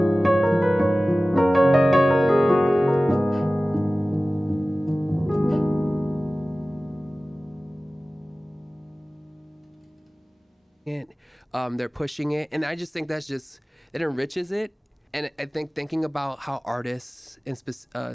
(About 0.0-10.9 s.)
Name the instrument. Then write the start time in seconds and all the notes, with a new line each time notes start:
grand piano
Already playing: G#2 F3 F4 G#4 C#5
0.24 G#2 C#5
0.43 A#4
0.51 F3
0.62 B4
0.79 G#2 C#5
1.07 F3
1.33 F#2 C#4 F#4 A#4
1.55 C#5
1.63 C#3
1.74 D#5
1.92 F#3 C#5
2.10 A#4
2.21 A#3
2.29 G#4
2.48 F#3 F#4
2.67 G#4
2.80 C#3
2.88 A#4
3.08 G#2 B3 D#4 G#4
3.41 D#3
3.74 G#2
4.12 D#3
4.50 G#2
4.87 D#3
5.08 G#1
5.17 D#2
5.26 F#3 G#4
5.34 G#3
5.43 B3
5.52 D#4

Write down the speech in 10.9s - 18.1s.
it, um, they're pushing it. And I just think that's just, it enriches it. And I think thinking about how artists, and spe- uh,